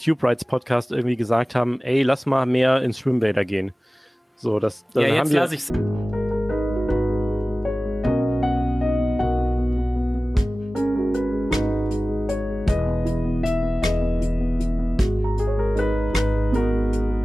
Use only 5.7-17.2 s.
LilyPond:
<<
  \new Staff \with { instrumentName = "Felt piano" } { \time 6/8 \key gis \minor \tempo 4. = 52 <b dis' fis'>8. r16 dis'16 fis'4~ fis'16 r8 | cis'4 dis'4~ dis'16 r8. | r8 cis'16 fis'8. dis'4~ dis'16 r16 | r8 e'4~ e'16 r4 r16 |
fis'16 ais''16 cis''8 dis'4 b4 | }
  \new Staff \with { instrumentName = "Grand piano" } { \time 6/8 \key gis \minor << { r8 ais'16 ais'16 b'8 b'4 cis''8 | dis''8 fis''8 dis''8 fis''4 r8 | r8 ais'16 ais'16 b'8 b'4 cis''8 | dis''4 e''8 dis''4 r8 |
r8 gis'16 ais'16 b'8 b'8 ais'4 | } \\ { r4. fis'4. | <fis' ais'>4. <ais' dis''>4. | r4. fis'4. | <gis' b'>4. <gis' b'>4. |
r2 <dis' fis'>4 | } >> }
  \new Staff \with { instrumentName = "Grand piano" } { \clef bass \time 6/8 \key gis \minor gis16 gis16 gis16 gis16 gis16 gis16 dis'16 gis16 gis16 gis16 gis16 gis16 | b16 b16 b16 b16 b16 b16 fis'16 b16 b16 b16 b16 b16 | gis16 gis16 gis16 gis16 gis16 gis16 dis'16 gis16 gis16 gis16 gis16 gis16 | e16 b16 e16 b16 e16 b16 e16 b16 e16 b16 e16 b16 |
gis16 gis16 gis16 gis16 gis16 gis16 dis'16 gis16 gis16 gis16 gis16 gis16 | }
  \new Staff \with { instrumentName = "Upright bass" } { \clef bass \time 6/8 \key gis \minor gis,,4. gis,,4. | b,,4. b,,4. | gis,,4. gis,,4. | e,,4. e,,4. |
gis,,4. gis,,4. | }
  \new DrumStaff \with { instrumentName = "Drums" } \drummode { \time 6/8 r4. r4. | r4. r4. | <hh bd>8 hh8 hh8 <hh ss>8 hh8 hh8 | <hh bd>8 hh8 hh8 <hh ss>8 hh8 hh8 |
<hh bd>8 hh8 hh8 <hh ss>8 hh8 hh8 | }
>>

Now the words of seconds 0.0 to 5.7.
Tube Rides Podcast irgendwie gesagt haben, ey, lass mal mehr ins Schwimmbäder gehen. So, das, ja, jetzt lasse ich es